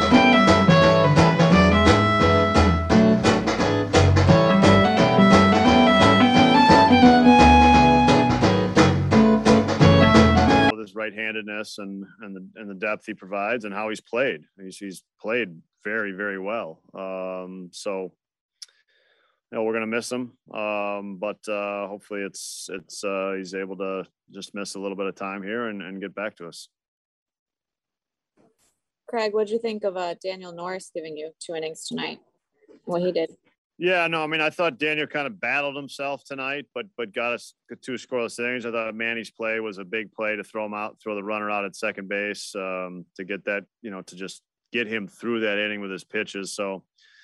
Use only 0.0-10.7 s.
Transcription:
Already playing: upright bass E2, hollow-body jazz guitar G#3, fiddle E5
0.00 snare
0.10 steel-string acoustic guitar E3 G3 C#4 E4 A4, hollow-body jazz guitar B3, fiddle G5, brush sweep, snare
0.33 hollow-body jazz guitar G3, fiddle E5
0.47 upright bass F#2, steel-string acoustic guitar E3 G3 C#4 E4 A4, snare, hi-hat pedal
0.68 hollow-body jazz guitar E3, fiddle C#5, snare
0.81 upright bass G2, steel-string acoustic guitar E3 G3 C#4 E4 A4, brush sweep, snare
1.03 hollow-body jazz guitar D3, fiddle B4
1.16 upright bass A2, steel-string acoustic guitar E3 G3 C#4 E4 A4, hollow-body jazz guitar E3, fiddle B4, snare, hi-hat pedal
1.39 hollow-body jazz guitar E3, fiddle C#5, snare
1.50 upright bass E2, steel-string acoustic guitar E3 B3 D4 G#4, hollow-body jazz guitar F#3, fiddle D5, brush sweep, snare
1.73 hollow-body jazz guitar G#3, fiddle E5
1.85 upright bass G#2, steel-string acoustic guitar E3 B3 D4 G#4, snare, hi-hat pedal
2.19 upright bass F#2, steel-string acoustic guitar E3 B3 D4 G#4, brush sweep, snare
2.54 upright bass E2, steel-string acoustic guitar E3 B3 D4 G#4, snare, hi-hat pedal
2.90 upright bass B1, steel-string acoustic guitar B2 F#3 A3 D4 F#4, brush sweep, snare
3.23 upright bass A1, steel-string acoustic guitar B2 F#3 A3 D4 F#4, snare, hi-hat pedal
3.46 snare
3.58 upright bass G#1, steel-string acoustic guitar E3 B3 D4 G#4, brush sweep, snare
3.93 upright bass F#1, steel-string acoustic guitar E3 B3 D4 G#4, snare, hi-hat pedal
4.16 snare
4.27 upright bass A1, steel-string acoustic guitar E3 G3 C#4 E4 A4, hollow-body jazz guitar E3, fiddle C#5, brush sweep, snare
4.50 hollow-body jazz guitar G3, fiddle E5
4.62 upright bass G1, steel-string acoustic guitar E3 G3 C#4 E4 A4, hollow-body jazz guitar G3, fiddle E5, snare, hi-hat pedal
4.84 hollow-body jazz guitar A3, fiddle F#5, muted upright bass stroke
4.97 upright bass B1, steel-string acoustic guitar E3 G3 C#4 E4 A4, hollow-body jazz guitar B3, fiddle G5, brush sweep, snare
5.18 hollow-body jazz guitar G3, fiddle E5
5.30 upright bass F#2, steel-string acoustic guitar E3 G3 C#4 E4 A4, snare, hi-hat pedal
5.52 hollow-body jazz guitar A3, fiddle F#5, snare
5.65 upright bass E2, steel-string acoustic guitar E3 G3 C#4 E4 A4, hollow-body jazz guitar B3, fiddle G5, brush sweep, snare
5.85 hollow-body jazz guitar G3, fiddle E5
5.99 upright bass G#2, steel-string acoustic guitar E3 G3 C#4 E4 A4, snare, hi-hat pedal
6.20 hollow-body jazz guitar B3, fiddle G5
6.34 upright bass A2, steel-string acoustic guitar E3 G3 C#4 E4 A4, brush sweep, snare
6.55 hollow-body jazz guitar C#4, fiddle A5
6.68 upright bass F#2, steel-string acoustic guitar E3 G3 C#4 E4 A4, snare, hi-hat pedal
6.89 hollow-body jazz guitar B3, fiddle G5
7.02 upright bass E2, steel-string acoustic guitar E3 B3 D4 G#4, hollow-body jazz guitar B3, fiddle F#5, brush sweep, snare
7.24 hollow-body jazz guitar B3, fiddle G#5
7.38 upright bass D2, steel-string acoustic guitar E3 B3 D4 G#4, snare, hi-hat pedal
7.61 snare
7.73 upright bass C#2, steel-string acoustic guitar E3 B3 D4 G#4, brush sweep, snare
8.07 upright bass B1, steel-string acoustic guitar E3 B3 D4 G#4, snare, hi-hat pedal
8.29 kick, snare
8.41 upright bass G#1, steel-string acoustic guitar D#3 F#3 B3 D#4 G#4, brush sweep, snare
8.75 upright bass F#1, steel-string acoustic guitar D#3 F#3 B3 D#4 G#4, snare, hi-hat pedal
9.11 upright bass A1, steel-string acoustic guitar C#3 A3 B3 F4 B4, brush sweep, snare
9.45 upright bass G1, steel-string acoustic guitar C#3 A3 B3 F4 B4, snare, hi-hat pedal
9.68 snare
9.79 upright bass F#1, steel-string acoustic guitar C#3 E3 A3 C#4 F#4, hollow-body jazz guitar E3, fiddle C#5, brush sweep, snare
10.01 hollow-body jazz guitar A3, fiddle E5
10.14 upright bass E1, steel-string acoustic guitar C#3 E3 A3 C#4 F#4, snare, hi-hat pedal
10.35 hollow-body jazz guitar A3, fiddle F#5, snare
10.48 upright bass G#1, steel-string acoustic guitar C#3 E3 A3 C#4 F#4, hollow-body jazz guitar C#4, fiddle G#5, brush sweep, snare

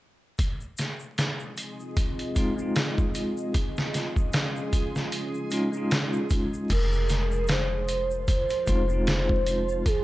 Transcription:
0.38 synth texture G#3 G#4, ambient pad C4 F4 G#4 D#5, kick, closed hi-hat, shaker
0.61 shaker
0.78 snare, closed hi-hat, shaker
1.00 shaker
1.18 snare, closed hi-hat, shaker
1.40 shaker
1.57 closed hi-hat, shaker
1.80 shaker
1.97 kick, closed hi-hat, shaker
2.19 closed hi-hat, shaker
2.35 tine electric piano G#3 C4 D#4 F4, kick, closed hi-hat, shaker
2.56 tine electric piano G#3 C4 D#4, shaker
2.62 tine electric piano F4
2.76 snare, closed hi-hat, shaker
2.98 kick, shaker
3.15 closed hi-hat, shaker
3.37 shaker
3.54 ambient pad C#4 F4, kick, closed hi-hat, shaker
3.77 snare, shaker
3.94 snare, closed hi-hat, shaker
4.16 kick, shaker
4.33 snare, closed hi-hat, shaker
4.56 shaker
4.73 kick, closed hi-hat, shaker
4.95 snare, shaker
5.12 closed hi-hat, shaker
5.34 shaker
5.51 tine electric piano G#3 C#4 D#4 F4, closed hi-hat, shaker
5.72 tine electric piano G#3 C#4 D#4, shaker
5.77 tine electric piano F4
5.91 snare, closed hi-hat, shaker
6.13 shaker
6.30 kick, closed hi-hat, shaker
6.54 shaker
6.69 808-style bass F1, synth texture F3 F4, soft synth lead A#4, kick, closed hi-hat, crash, shaker
6.92 shaker
7.09 snare, closed hi-hat, shaker
7.32 shaker
7.47 soft synth lead C5, snare, closed hi-hat, shaker
7.89 closed hi-hat, shaker
8.11 shaker
8.28 soft synth lead C5, kick, closed hi-hat, shaker
8.50 closed hi-hat, shaker
8.66 808-style bass F1, tine electric piano G#3 C4 D#4 F4, kick, closed hi-hat, shaker
8.88 tine electric piano G#3 C4 D#4, shaker
8.93 tine electric piano F4
9.07 soft synth lead C5, snare, closed hi-hat, shaker
9.29 kick
9.47 closed hi-hat, shaker
9.69 shaker
9.86 soft synth lead G#4, kick, closed hi-hat, shaker

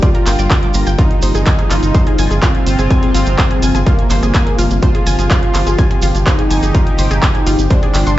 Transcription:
Already playing: synth drone G2 G3, analog synth pad D3 G3 A#3 G4
0.02 analog synth lead F4, synth arpeggio sound D5 D6, kick, closed hi-hat, shekere
0.15 synth arpeggio sound A#4 A#5, closed hi-hat
0.26 analog synth bass G1, synth arpeggio sound G5 G6, clap, open hi-hat, shekere
0.39 analog synth bass G1, synth arpeggio sound D5 D6, closed hi-hat, shekere
0.51 synth arpeggio sound D5 D6, kick, clap, closed hi-hat, shekere
0.63 synth arpeggio sound D6, closed hi-hat
0.74 analog synth bass G1, synth arpeggio sound A#5 A#6, open hi-hat, shekere
0.86 analog synth bass G1, synth arpeggio sound G5 G6, closed hi-hat, shekere
0.98 analog synth pad C3 F3 F4, analog synth lead D#4, synth arpeggio sound F4 F5, kick, closed hi-hat, shekere
1.11 closed hi-hat
1.22 analog synth bass G1, synth arpeggio sound C5 C6, open hi-hat, shekere
1.35 analog synth bass G1, synth arpeggio sound G#4 G#5, closed hi-hat, shekere
1.46 synth arpeggio sound G#5 G#6, kick, clap, closed hi-hat, shekere
1.59 synth arpeggio sound G#4 G#5, closed hi-hat
1.71 analog synth bass G1, synth arpeggio sound F4 F5, clap, open hi-hat, shekere
1.83 analog synth bass G1, closed hi-hat, shekere
1.95 synth arpeggio sound C5 C6, kick, closed hi-hat, shekere
2.07 synth arpeggio sound G#4 G#5, closed hi-hat
2.19 analog synth bass G1, synth arpeggio sound G#5 G#6, open hi-hat, shekere
2.31 analog synth bass G1, synth arpeggio sound G#4 G#5, closed hi-hat, shekere
2.43 analog synth lead C4, synth arpeggio sound F4 F5, kick, clap, closed hi-hat, shekere
2.55 closed hi-hat
2.67 analog synth bass G1, synth arpeggio sound C5 C6, open hi-hat, shekere
2.79 analog synth bass G1, synth arpeggio sound G#4 G#5, closed hi-hat, shekere
2.90 synth arpeggio sound G#5 G#6, kick, closed hi-hat, shekere
3.03 synth arpeggio sound G#4 G#5, closed hi-hat
3.14 analog synth bass G1, synth arpeggio sound F4 F5, open hi-hat, shekere
3.26 analog synth bass G1, closed hi-hat, shekere
3.38 synth arpeggio sound C5 C6, kick, clap, closed hi-hat, shekere
3.51 synth arpeggio sound G#4 G#5, closed hi-hat
3.62 analog synth bass G1, synth arpeggio sound G#5 G#6, open hi-hat, shekere
3.75 analog synth bass G1, synth arpeggio sound G#4 G#5, closed hi-hat, shekere
3.87 analog synth lead A#3, synth arpeggio sound F4 F5, kick, closed hi-hat, shekere
3.99 closed hi-hat
4.10 analog synth bass G1, synth arpeggio sound C5 C6, clap, open hi-hat, shekere
4.23 analog synth bass G1, synth arpeggio sound G#4 G#5, closed hi-hat, shekere
4.34 synth arpeggio sound G#5 G#6, kick, clap, closed hi-hat, shekere
4.47 synth arpeggio sound G#4 G#5, closed hi-hat
4.59 analog synth bass G1, synth arpeggio sound F4 F5, open hi-hat, shekere
4.71 analog synth bass G1, closed hi-hat, shekere
4.82 analog synth lead F4, analog synth pad G4, synth arpeggio sound C5 C6, kick, closed hi-hat, shekere
4.95 synth arpeggio sound G#4 G#5, closed hi-hat
5.07 analog synth bass G1, synth arpeggio sound G#5 G#6, open hi-hat, shekere
5.19 analog synth bass G1, synth arpeggio sound G#4 G#5, closed hi-hat, shekere
5.31 synth arpeggio sound F4 F5, kick, clap, closed hi-hat, shekere
5.43 closed hi-hat
5.54 analog synth bass G1, synth arpeggio sound C5 C6, clap, open hi-hat, shekere
5.67 analog synth bass G1, synth arpeggio sound G#4 G#5, closed hi-hat, shekere
5.79 synth arpeggio sound G#5 G#6, kick, closed hi-hat, shekere
5.91 synth arpeggio sound G#4 G#5, closed hi-hat
6.02 analog synth bass G1, synth arpeggio sound F4 F5, open hi-hat, shekere
6.15 analog synth bass G1, closed hi-hat, shekere
6.27 analog synth lead D#4, synth arpeggio sound C5 C6, kick, clap, closed hi-hat, shekere
6.39 synth arpeggio sound G#4 G#5, closed hi-hat
6.51 analog synth bass G1, synth arpeggio sound G#5 G#6, open hi-hat, shekere
6.63 analog synth bass G1, synth arpeggio sound G#4 G#5, closed hi-hat, shekere
6.75 synth arpeggio sound F4 F5, kick, closed hi-hat, shekere
6.87 closed hi-hat
6.98 analog synth bass G1, synth arpeggio sound C5 C6, open hi-hat, shekere
7.11 analog synth bass G1, synth arpeggio sound G#4 G#5, closed hi-hat, shekere
7.23 synth arpeggio sound G#5 G#6, kick, clap, closed hi-hat, shekere
7.35 synth arpeggio sound G#4 G#5, closed hi-hat
7.47 analog synth bass G1, synth arpeggio sound F4 F5, open hi-hat, shekere
7.59 analog synth bass G1, closed hi-hat, shekere
7.70 analog synth lead D4, synth arpeggio sound C5 C6, kick, closed hi-hat, shekere
7.83 synth arpeggio sound G#4 G#5, closed hi-hat
7.94 analog synth bass G1, synth arpeggio sound F4 F5, clap, open hi-hat, shekere
8.07 analog synth bass G1, synth arpeggio sound C6, closed hi-hat, shekere

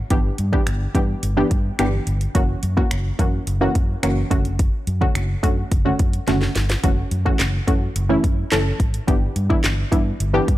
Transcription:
0.10 fingered electric bass G1, synth stab E3 B3 D4 G4, kick, closed hi-hat
0.38 fingered electric bass G2, closed hi-hat
0.53 synth stab E3 B3 D4 G4, kick
0.67 fingered electric bass G1, finger snap, closed hi-hat
0.95 fingered electric bass G2, synth stab E3 B3 D4 G4, kick, closed hi-hat
1.23 fingered electric bass G1, closed hi-hat
1.37 synth stab E3 B3 D4 G4
1.51 fingered electric bass G2, kick, closed hi-hat
1.79 fingered electric bass G1, synth stab E3 B3 D4 G4, finger snap, closed hi-hat
2.07 fingered electric bass G1, closed hi-hat
2.21 closed hi-hat
2.35 fingered electric bass F#1, synth stab E3 A#3 C#4 F#4, kick, closed hi-hat
2.63 fingered electric bass F#2, closed hi-hat
2.77 synth stab E3 A#3 C#4 F#4, kick
2.91 fingered electric bass F#1, finger snap, closed hi-hat
3.19 fingered electric bass F#2, synth stab E3 A#3 C#4 F#4, kick, closed hi-hat
3.47 fingered electric bass F#1, closed hi-hat
3.61 synth stab E3 A#3 C#4 F#4
3.75 fingered electric bass F#2, kick, closed hi-hat
4.03 fingered electric bass F#1, synth stab E3 A#3 C#4 F#4, finger snap, closed hi-hat
4.31 fingered electric bass F#1, synth stab D3 A3 C#4 F#4, kick, closed hi-hat
4.45 closed hi-hat
4.59 kick, closed hi-hat
4.87 fingered electric bass F#2, closed hi-hat
5.01 synth stab D3 A3 C#4 F#4, kick
5.15 fingered electric bass F#1, finger snap, closed hi-hat
5.43 fingered electric bass F#2, synth stab D3 A3 C#4 F#4, kick, closed hi-hat
5.72 fingered electric bass F#1, kick, closed hi-hat
5.85 synth stab D3 A3 C#4 F#4
5.99 fingered electric bass F#2, kick, closed hi-hat
6.13 closed hi-hat
6.27 fingered electric bass F#1, synth stab D3 A3 C#4 F#4, snare, closed hi-hat
6.42 snare
6.56 fingered electric bass G1, snare, closed hi-hat
6.70 snare, closed hi-hat
6.83 fingered electric bass F#1, synth stab E3 A3 C#4 F#4, kick, closed hi-hat
7.11 fingered electric bass F#2, closed hi-hat
7.25 synth stab E3 A3 C#4 F#4, kick
7.39 fingered electric bass F#1, snare, clap, closed hi-hat
7.67 fingered electric bass F#2, synth stab E3 A3 C#4 F#4, kick, closed hi-hat
7.96 fingered electric bass F#1, closed hi-hat
8.09 synth stab E3 A3 C#4 E4
8.24 fingered electric bass F#2, kick, closed hi-hat
8.52 fingered electric bass F#1, synth stab E3 A3 C#4 A4, snare, clap, closed hi-hat
8.80 fingered electric bass G#1, kick, closed hi-hat
8.94 closed hi-hat
9.07 fingered electric bass G1, synth stab E3 B3 D4 G4, kick, closed hi-hat
9.36 fingered electric bass G2, closed hi-hat
9.50 synth stab E3 B3 D4 E4, kick
9.64 fingered electric bass G1, snare, clap, closed hi-hat
9.92 fingered electric bass G2, synth stab E3 B3 D4 E4, kick, closed hi-hat
10.20 fingered electric bass G1, closed hi-hat
10.33 synth stab E3 B3 D4 G4
10.48 fingered electric bass G2, kick, closed hi-hat

